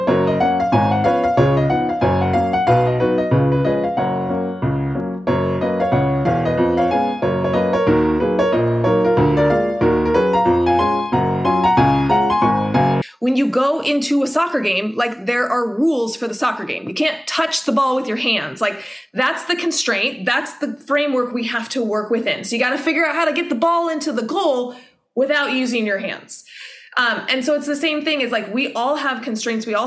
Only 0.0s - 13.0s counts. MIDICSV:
0, 0, Header, 1, 2, 480
1, 0, Start_track
1, 0, Key_signature, 6, "major"
1, 0, Tempo, 325203
1, 87, Time_signature, 4, 2, 24, 8
1, 19215, End_track
2, 0, Start_track
2, 0, Title_t, "Grand piano"
2, 0, Program_c, 0, 0
2, 107, Note_on_c, 0, 73, 86
2, 115, Note_on_c, 0, 30, 69
2, 116, Note_on_c, 0, 42, 76
2, 128, Note_on_c, 0, 70, 67
2, 129, Note_on_c, 0, 66, 64
2, 343, Note_off_c, 0, 73, 0
2, 377, Note_off_c, 0, 66, 0
2, 377, Note_off_c, 0, 70, 0
2, 401, Note_on_c, 0, 75, 83
2, 511, Note_off_c, 0, 30, 0
2, 512, Note_off_c, 0, 42, 0
2, 553, Note_off_c, 0, 75, 0
2, 596, Note_on_c, 0, 78, 96
2, 601, Note_on_c, 0, 58, 46
2, 602, Note_on_c, 0, 54, 36
2, 612, Note_on_c, 0, 61, 57
2, 828, Note_off_c, 0, 78, 0
2, 856, Note_off_c, 0, 54, 0
2, 856, Note_off_c, 0, 58, 0
2, 863, Note_off_c, 0, 61, 0
2, 883, Note_on_c, 0, 77, 90
2, 1034, Note_off_c, 0, 77, 0
2, 1065, Note_on_c, 0, 32, 69
2, 1068, Note_on_c, 0, 80, 96
2, 1072, Note_on_c, 0, 44, 73
2, 1084, Note_on_c, 0, 73, 55
2, 1084, Note_on_c, 0, 77, 67
2, 1304, Note_off_c, 0, 80, 0
2, 1335, Note_off_c, 0, 73, 0
2, 1335, Note_off_c, 0, 77, 0
2, 1346, Note_on_c, 0, 78, 80
2, 1466, Note_off_c, 0, 32, 0
2, 1470, Note_off_c, 0, 44, 0
2, 1505, Note_off_c, 0, 78, 0
2, 1535, Note_on_c, 0, 77, 101
2, 1539, Note_on_c, 0, 53, 43
2, 1541, Note_on_c, 0, 59, 42
2, 1544, Note_on_c, 0, 61, 49
2, 1554, Note_on_c, 0, 71, 67
2, 1558, Note_on_c, 0, 73, 76
2, 1777, Note_off_c, 0, 77, 0
2, 1800, Note_off_c, 0, 53, 0
2, 1801, Note_off_c, 0, 59, 0
2, 1803, Note_off_c, 0, 61, 0
2, 1809, Note_off_c, 0, 71, 0
2, 1811, Note_off_c, 0, 73, 0
2, 1824, Note_on_c, 0, 77, 100
2, 1983, Note_off_c, 0, 77, 0
2, 2024, Note_on_c, 0, 49, 79
2, 2026, Note_on_c, 0, 73, 99
2, 2028, Note_on_c, 0, 37, 67
2, 2043, Note_on_c, 0, 65, 75
2, 2050, Note_on_c, 0, 68, 58
2, 2262, Note_off_c, 0, 73, 0
2, 2294, Note_off_c, 0, 65, 0
2, 2298, Note_off_c, 0, 68, 0
2, 2314, Note_on_c, 0, 75, 83
2, 2425, Note_off_c, 0, 49, 0
2, 2427, Note_off_c, 0, 37, 0
2, 2469, Note_off_c, 0, 75, 0
2, 2505, Note_on_c, 0, 53, 48
2, 2505, Note_on_c, 0, 78, 88
2, 2509, Note_on_c, 0, 59, 39
2, 2517, Note_on_c, 0, 63, 52
2, 2742, Note_off_c, 0, 78, 0
2, 2765, Note_off_c, 0, 53, 0
2, 2768, Note_off_c, 0, 59, 0
2, 2773, Note_off_c, 0, 63, 0
2, 2791, Note_on_c, 0, 77, 74
2, 2947, Note_off_c, 0, 77, 0
2, 2969, Note_on_c, 0, 80, 75
2, 2971, Note_on_c, 0, 42, 80
2, 2977, Note_on_c, 0, 30, 63
2, 2990, Note_on_c, 0, 73, 74
2, 3213, Note_off_c, 0, 80, 0
2, 3247, Note_off_c, 0, 73, 0
2, 3267, Note_on_c, 0, 78, 69
2, 3378, Note_off_c, 0, 42, 0
2, 3381, Note_off_c, 0, 30, 0
2, 3426, Note_off_c, 0, 78, 0
2, 3443, Note_on_c, 0, 54, 41
2, 3445, Note_on_c, 0, 77, 99
2, 3456, Note_on_c, 0, 58, 42
2, 3463, Note_on_c, 0, 61, 52
2, 3691, Note_off_c, 0, 77, 0
2, 3708, Note_off_c, 0, 54, 0
2, 3718, Note_off_c, 0, 58, 0
2, 3723, Note_off_c, 0, 61, 0
2, 3738, Note_on_c, 0, 78, 95
2, 3900, Note_off_c, 0, 78, 0
2, 3938, Note_on_c, 0, 77, 110
2, 3939, Note_on_c, 0, 47, 70
2, 3942, Note_on_c, 0, 35, 79
2, 3959, Note_on_c, 0, 71, 79
2, 4179, Note_off_c, 0, 77, 0
2, 4213, Note_off_c, 0, 71, 0
2, 4227, Note_on_c, 0, 75, 70
2, 4343, Note_off_c, 0, 47, 0
2, 4345, Note_off_c, 0, 35, 0
2, 4386, Note_off_c, 0, 75, 0
2, 4418, Note_on_c, 0, 54, 38
2, 4427, Note_on_c, 0, 71, 83
2, 4434, Note_on_c, 0, 59, 45
2, 4444, Note_on_c, 0, 63, 57
2, 4444, Note_on_c, 0, 66, 54
2, 4664, Note_off_c, 0, 71, 0
2, 4680, Note_off_c, 0, 54, 0
2, 4691, Note_off_c, 0, 59, 0
2, 4692, Note_on_c, 0, 75, 80
2, 4696, Note_off_c, 0, 63, 0
2, 4696, Note_off_c, 0, 66, 0
2, 4858, Note_off_c, 0, 75, 0
2, 4888, Note_on_c, 0, 49, 76
2, 4893, Note_on_c, 0, 71, 61
2, 4895, Note_on_c, 0, 37, 47
2, 4913, Note_on_c, 0, 65, 45
2, 4914, Note_on_c, 0, 68, 48
2, 5136, Note_off_c, 0, 71, 0
2, 5170, Note_off_c, 0, 65, 0
2, 5171, Note_off_c, 0, 68, 0
2, 5192, Note_on_c, 0, 71, 73
2, 5297, Note_off_c, 0, 49, 0
2, 5301, Note_off_c, 0, 37, 0
2, 5349, Note_off_c, 0, 71, 0
2, 5379, Note_on_c, 0, 53, 46
2, 5381, Note_on_c, 0, 75, 78
2, 5383, Note_on_c, 0, 56, 42
2, 5395, Note_on_c, 0, 61, 51
2, 5401, Note_on_c, 0, 68, 57
2, 5405, Note_on_c, 0, 71, 67
2, 5621, Note_off_c, 0, 75, 0
2, 5641, Note_off_c, 0, 53, 0
2, 5644, Note_off_c, 0, 56, 0
2, 5652, Note_off_c, 0, 61, 0
2, 5655, Note_off_c, 0, 68, 0
2, 5657, Note_off_c, 0, 71, 0
2, 5663, Note_on_c, 0, 77, 63
2, 5824, Note_off_c, 0, 77, 0
2, 5860, Note_on_c, 0, 78, 71
2, 5863, Note_on_c, 0, 30, 52
2, 5864, Note_on_c, 0, 42, 60
2, 5878, Note_on_c, 0, 70, 56
2, 5884, Note_on_c, 0, 73, 55
2, 6267, Note_off_c, 0, 30, 0
2, 6267, Note_off_c, 0, 42, 0
2, 6332, Note_on_c, 0, 54, 37
2, 6342, Note_on_c, 0, 58, 43
2, 6351, Note_on_c, 0, 61, 37
2, 6596, Note_off_c, 0, 54, 0
2, 6603, Note_off_c, 0, 58, 0
2, 6610, Note_off_c, 0, 61, 0
2, 6820, Note_on_c, 0, 49, 52
2, 6822, Note_on_c, 0, 37, 56
2, 7225, Note_off_c, 0, 49, 0
2, 7227, Note_off_c, 0, 37, 0
2, 7299, Note_on_c, 0, 58, 36
2, 7303, Note_on_c, 0, 54, 38
2, 7311, Note_on_c, 0, 61, 44
2, 7327, Note_off_c, 0, 78, 0
2, 7536, Note_off_c, 0, 70, 0
2, 7539, Note_off_c, 0, 73, 0
2, 7562, Note_off_c, 0, 58, 0
2, 7565, Note_off_c, 0, 54, 0
2, 7571, Note_off_c, 0, 61, 0
2, 7779, Note_on_c, 0, 73, 85
2, 7787, Note_on_c, 0, 30, 59
2, 7790, Note_on_c, 0, 42, 77
2, 7805, Note_on_c, 0, 70, 53
2, 8185, Note_off_c, 0, 73, 0
2, 8190, Note_off_c, 0, 30, 0
2, 8192, Note_off_c, 0, 42, 0
2, 8237, Note_off_c, 0, 70, 0
2, 8278, Note_on_c, 0, 54, 41
2, 8281, Note_on_c, 0, 58, 45
2, 8283, Note_on_c, 0, 75, 77
2, 8286, Note_on_c, 0, 61, 43
2, 8298, Note_on_c, 0, 71, 59
2, 8516, Note_off_c, 0, 75, 0
2, 8536, Note_off_c, 0, 54, 0
2, 8538, Note_off_c, 0, 58, 0
2, 8542, Note_off_c, 0, 61, 0
2, 8546, Note_off_c, 0, 71, 0
2, 8560, Note_on_c, 0, 77, 83
2, 8579, Note_on_c, 0, 73, 64
2, 8717, Note_off_c, 0, 77, 0
2, 8730, Note_off_c, 0, 73, 0
2, 8733, Note_on_c, 0, 49, 71
2, 8735, Note_on_c, 0, 37, 58
2, 8739, Note_on_c, 0, 78, 68
2, 8752, Note_on_c, 0, 73, 63
2, 9142, Note_off_c, 0, 49, 0
2, 9144, Note_off_c, 0, 37, 0
2, 9146, Note_off_c, 0, 78, 0
2, 9191, Note_off_c, 0, 73, 0
2, 9226, Note_on_c, 0, 77, 91
2, 9227, Note_on_c, 0, 40, 66
2, 9228, Note_on_c, 0, 28, 81
2, 9250, Note_on_c, 0, 73, 60
2, 9467, Note_off_c, 0, 77, 0
2, 9502, Note_off_c, 0, 73, 0
2, 9524, Note_on_c, 0, 75, 84
2, 9538, Note_on_c, 0, 71, 55
2, 9607, Note_off_c, 0, 28, 0
2, 9607, Note_off_c, 0, 40, 0
2, 9704, Note_on_c, 0, 41, 75
2, 9711, Note_on_c, 0, 53, 67
2, 9924, Note_off_c, 0, 75, 0
2, 9969, Note_off_c, 0, 71, 0
2, 9997, Note_on_c, 0, 77, 93
2, 10021, Note_on_c, 0, 73, 64
2, 10109, Note_off_c, 0, 41, 0
2, 10113, Note_off_c, 0, 53, 0
2, 10155, Note_off_c, 0, 77, 0
2, 10183, Note_off_c, 0, 73, 0
2, 10198, Note_on_c, 0, 80, 82
2, 10204, Note_on_c, 0, 56, 42
2, 10214, Note_on_c, 0, 59, 47
2, 10218, Note_on_c, 0, 61, 47
2, 10225, Note_on_c, 0, 77, 64
2, 10461, Note_off_c, 0, 56, 0
2, 10468, Note_off_c, 0, 59, 0
2, 10471, Note_off_c, 0, 61, 0
2, 10597, Note_off_c, 0, 80, 0
2, 10649, Note_off_c, 0, 77, 0
2, 10660, Note_on_c, 0, 73, 79
2, 10661, Note_on_c, 0, 30, 56
2, 10661, Note_on_c, 0, 42, 66
2, 10677, Note_on_c, 0, 70, 53
2, 10931, Note_off_c, 0, 73, 0
2, 10966, Note_off_c, 0, 70, 0
2, 10985, Note_on_c, 0, 73, 76
2, 11068, Note_off_c, 0, 30, 0
2, 11068, Note_off_c, 0, 42, 0
2, 11114, Note_on_c, 0, 54, 43
2, 11118, Note_off_c, 0, 73, 0
2, 11120, Note_on_c, 0, 75, 89
2, 11122, Note_on_c, 0, 58, 56
2, 11129, Note_on_c, 0, 61, 52
2, 11137, Note_on_c, 0, 71, 73
2, 11372, Note_off_c, 0, 75, 0
2, 11384, Note_off_c, 0, 54, 0
2, 11390, Note_off_c, 0, 58, 0
2, 11395, Note_off_c, 0, 61, 0
2, 11405, Note_off_c, 0, 71, 0
2, 11412, Note_on_c, 0, 73, 95
2, 11434, Note_on_c, 0, 70, 67
2, 11581, Note_off_c, 0, 73, 0
2, 11593, Note_off_c, 0, 70, 0
2, 11612, Note_on_c, 0, 39, 71
2, 11614, Note_on_c, 0, 51, 85
2, 11615, Note_on_c, 0, 70, 86
2, 11632, Note_on_c, 0, 66, 61
2, 12023, Note_off_c, 0, 39, 0
2, 12024, Note_off_c, 0, 51, 0
2, 12025, Note_off_c, 0, 70, 0
2, 12072, Note_off_c, 0, 66, 0
2, 12103, Note_on_c, 0, 71, 73
2, 12112, Note_on_c, 0, 58, 49
2, 12114, Note_on_c, 0, 54, 45
2, 12122, Note_on_c, 0, 63, 43
2, 12124, Note_on_c, 0, 68, 56
2, 12346, Note_off_c, 0, 71, 0
2, 12372, Note_off_c, 0, 58, 0
2, 12374, Note_off_c, 0, 54, 0
2, 12380, Note_off_c, 0, 63, 0
2, 12380, Note_off_c, 0, 68, 0
2, 12380, Note_on_c, 0, 73, 99
2, 12402, Note_on_c, 0, 70, 66
2, 12546, Note_off_c, 0, 73, 0
2, 12573, Note_off_c, 0, 70, 0
2, 12580, Note_on_c, 0, 75, 77
2, 12581, Note_on_c, 0, 46, 76
2, 12584, Note_on_c, 0, 34, 70
2, 12600, Note_on_c, 0, 70, 58
2, 12988, Note_off_c, 0, 46, 0
2, 12988, Note_off_c, 0, 75, 0
2, 12990, Note_off_c, 0, 34, 0
2, 13037, Note_off_c, 0, 70, 0
2, 13048, Note_on_c, 0, 73, 84
2, 13056, Note_on_c, 0, 54, 51
2, 13066, Note_on_c, 0, 58, 52
2, 13069, Note_on_c, 0, 63, 57
2, 13071, Note_on_c, 0, 70, 70
2, 13298, Note_off_c, 0, 73, 0
2, 13321, Note_off_c, 0, 54, 0
2, 13328, Note_off_c, 0, 58, 0
2, 13328, Note_off_c, 0, 70, 0
2, 13330, Note_off_c, 0, 63, 0
2, 13351, Note_on_c, 0, 70, 85
2, 13364, Note_on_c, 0, 65, 72
2, 13537, Note_on_c, 0, 38, 84
2, 13549, Note_on_c, 0, 50, 82
2, 13757, Note_off_c, 0, 70, 0
2, 13802, Note_off_c, 0, 65, 0
2, 13828, Note_on_c, 0, 74, 103
2, 13846, Note_on_c, 0, 70, 76
2, 13946, Note_off_c, 0, 38, 0
2, 13952, Note_off_c, 0, 50, 0
2, 13991, Note_off_c, 0, 74, 0
2, 14016, Note_off_c, 0, 70, 0
2, 14022, Note_on_c, 0, 77, 85
2, 14023, Note_on_c, 0, 56, 47
2, 14027, Note_on_c, 0, 58, 42
2, 14034, Note_on_c, 0, 65, 58
2, 14041, Note_on_c, 0, 74, 65
2, 14286, Note_off_c, 0, 56, 0
2, 14289, Note_off_c, 0, 58, 0
2, 14294, Note_off_c, 0, 65, 0
2, 14429, Note_off_c, 0, 77, 0
2, 14477, Note_off_c, 0, 74, 0
2, 14479, Note_on_c, 0, 70, 85
2, 14480, Note_on_c, 0, 39, 72
2, 14483, Note_on_c, 0, 51, 72
2, 14498, Note_on_c, 0, 66, 68
2, 14759, Note_off_c, 0, 70, 0
2, 14796, Note_off_c, 0, 66, 0
2, 14840, Note_on_c, 0, 70, 90
2, 14896, Note_off_c, 0, 39, 0
2, 14897, Note_off_c, 0, 51, 0
2, 14967, Note_off_c, 0, 70, 0
2, 14972, Note_on_c, 0, 71, 101
2, 14974, Note_on_c, 0, 54, 57
2, 14978, Note_on_c, 0, 61, 50
2, 14980, Note_on_c, 0, 66, 56
2, 14989, Note_on_c, 0, 68, 65
2, 15219, Note_off_c, 0, 71, 0
2, 15239, Note_off_c, 0, 54, 0
2, 15242, Note_off_c, 0, 61, 0
2, 15244, Note_off_c, 0, 66, 0
2, 15251, Note_off_c, 0, 68, 0
2, 15252, Note_on_c, 0, 82, 102
2, 15274, Note_on_c, 0, 77, 73
2, 15422, Note_on_c, 0, 53, 74
2, 15432, Note_on_c, 0, 41, 80
2, 15666, Note_off_c, 0, 82, 0
2, 15716, Note_off_c, 0, 77, 0
2, 15740, Note_on_c, 0, 80, 97
2, 15763, Note_on_c, 0, 77, 66
2, 15845, Note_off_c, 0, 53, 0
2, 15850, Note_off_c, 0, 41, 0
2, 15906, Note_off_c, 0, 80, 0
2, 15924, Note_on_c, 0, 84, 102
2, 15927, Note_on_c, 0, 56, 51
2, 15933, Note_off_c, 0, 77, 0
2, 15935, Note_on_c, 0, 61, 52
2, 15944, Note_on_c, 0, 65, 54
2, 15950, Note_on_c, 0, 80, 81
2, 16193, Note_off_c, 0, 56, 0
2, 16199, Note_off_c, 0, 61, 0
2, 16206, Note_off_c, 0, 65, 0
2, 16337, Note_off_c, 0, 84, 0
2, 16390, Note_off_c, 0, 80, 0
2, 16415, Note_on_c, 0, 30, 68
2, 16418, Note_on_c, 0, 42, 72
2, 16425, Note_on_c, 0, 82, 73
2, 16435, Note_on_c, 0, 78, 57
2, 16823, Note_off_c, 0, 30, 0
2, 16825, Note_off_c, 0, 42, 0
2, 16829, Note_off_c, 0, 82, 0
2, 16872, Note_off_c, 0, 78, 0
2, 16890, Note_on_c, 0, 54, 60
2, 16896, Note_on_c, 0, 84, 88
2, 16899, Note_on_c, 0, 61, 54
2, 16903, Note_on_c, 0, 65, 57
2, 16903, Note_on_c, 0, 80, 75
2, 17140, Note_off_c, 0, 84, 0
2, 17155, Note_off_c, 0, 54, 0
2, 17162, Note_off_c, 0, 61, 0
2, 17164, Note_off_c, 0, 65, 0
2, 17167, Note_off_c, 0, 80, 0
2, 17174, Note_on_c, 0, 82, 110
2, 17197, Note_on_c, 0, 78, 82
2, 17341, Note_off_c, 0, 82, 0
2, 17369, Note_off_c, 0, 78, 0
2, 17373, Note_on_c, 0, 37, 79
2, 17374, Note_on_c, 0, 49, 93
2, 17374, Note_on_c, 0, 80, 106
2, 17388, Note_on_c, 0, 77, 65
2, 17781, Note_off_c, 0, 37, 0
2, 17781, Note_off_c, 0, 49, 0
2, 17781, Note_off_c, 0, 80, 0
2, 17827, Note_off_c, 0, 77, 0
2, 17847, Note_on_c, 0, 56, 65
2, 17852, Note_on_c, 0, 82, 100
2, 17855, Note_on_c, 0, 61, 54
2, 17865, Note_on_c, 0, 65, 59
2, 17875, Note_on_c, 0, 78, 81
2, 18097, Note_off_c, 0, 82, 0
2, 18112, Note_off_c, 0, 56, 0
2, 18118, Note_off_c, 0, 61, 0
2, 18125, Note_off_c, 0, 65, 0
2, 18132, Note_off_c, 0, 78, 0
2, 18153, Note_on_c, 0, 84, 105
2, 18171, Note_on_c, 0, 80, 77
2, 18311, Note_off_c, 0, 84, 0
2, 18323, Note_off_c, 0, 80, 0
2, 18328, Note_on_c, 0, 85, 73
2, 18329, Note_on_c, 0, 44, 68
2, 18330, Note_on_c, 0, 32, 69
2, 18345, Note_on_c, 0, 80, 71
2, 18736, Note_off_c, 0, 85, 0
2, 18737, Note_off_c, 0, 44, 0
2, 18738, Note_off_c, 0, 32, 0
2, 18784, Note_off_c, 0, 80, 0
2, 18808, Note_on_c, 0, 30, 89
2, 18809, Note_on_c, 0, 42, 72
2, 18810, Note_on_c, 0, 80, 90
2, 18832, Note_on_c, 0, 77, 67
2, 19054, Note_off_c, 0, 80, 0
2, 19089, Note_off_c, 0, 77, 0
2, 19192, Note_off_c, 0, 30, 0
2, 19192, Note_off_c, 0, 42, 0
2, 19215, End_track
0, 0, End_of_file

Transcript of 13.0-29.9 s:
when you go into a soccer game like there are rules for the soccer game. You can't touch the ball with your hands. Like that's the constraint. That's the framework we have to work within. So you got to figure out how to get the ball into the goal without using your hands um, and so it's the same thing as like we all have constraints we all